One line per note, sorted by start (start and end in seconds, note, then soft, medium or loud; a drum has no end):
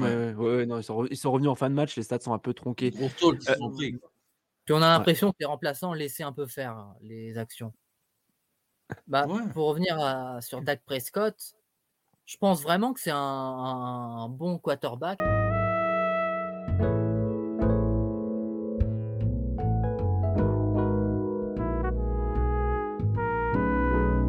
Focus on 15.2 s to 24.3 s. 15.20 16.83 F#3 medium
15.20 16.81 E4 medium
15.20 16.82 G#4 medium
15.20 16.83 A4 soft
15.20 16.84 A#4 medium
15.20 15.52 D#5 loud
15.20 16.83 D#5 medium
15.20 16.83 F#5 medium
15.25 15.61 G#1 medium
15.51 16.83 E5 loud
16.68 16.81 F#1 medium
16.79 17.18 A1 medium
16.79 17.49 A3 medium
16.79 17.50 E4 medium
16.79 17.50 G#4 medium
16.79 17.51 B4 medium
16.84 17.51 C#5 loud
17.59 17.97 A1 medium
17.59 18.92 A3 medium
17.59 18.93 E4 medium
17.59 18.93 G#4 medium
17.59 18.94 B4 medium
17.63 17.70 C5 medium
17.70 18.98 C#5 medium
18.80 19.22 A2 medium
19.20 19.56 B1 medium
19.58 19.82 A1 medium
19.58 19.82 A4 soft
19.58 19.82 F#5 medium
19.84 20.21 B4 medium
19.84 20.21 G#5 medium
19.99 20.34 F#1 medium
20.23 20.60 G#4 medium
20.23 20.60 E5 medium
20.35 21.12 G#1 loud
20.35 20.70 G#3 medium
20.35 20.71 D#4 medium
20.35 20.71 F#4 medium
20.35 20.72 A#4 medium
20.39 20.72 B4 medium
20.74 22.08 G#3 medium
20.74 22.08 D#4 medium
20.74 22.09 F#4 medium
20.74 22.10 A#4 medium
20.78 22.10 B4 medium
21.42 muted upright bass stroke soft
21.56 22.31 A#1 medium
21.56 21.80 E4 medium
21.83 21.89 F#4 medium
21.97 23.10 G#4 medium
22.35 22.71 B1 medium
22.99 23.12 G#1 medium
23.15 23.50 A#1 medium
23.15 23.57 A#4 medium
23.52 24.28 B1 loud
23.52 23.86 B2 medium
23.52 23.87 F#3 medium
23.52 23.87 A3 medium
23.52 23.88 C#4 medium
23.52 23.88 D#4 medium
23.52 24.29 B4 loud
23.56 23.89 G#4 medium
23.91 24.29 B2 medium
23.91 24.29 F#3 medium
23.91 24.29 A3 medium
23.91 24.29 C#4 medium
23.91 24.29 D#4 medium
23.95 24.29 G#4 medium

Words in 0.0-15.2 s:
ouais, ouais, ouais, non, ils, sont re- ils sont revenus en fin de match, les stats sont un peu tronqués. Gros Euh, sont pris. Puis on a l'impression que les remplaçants laissaient un peu faire hein, les actions. Bah, Ouais. Pour revenir à- sur Dak Prescott, je pense vraiment que c'est un, bon quarterback.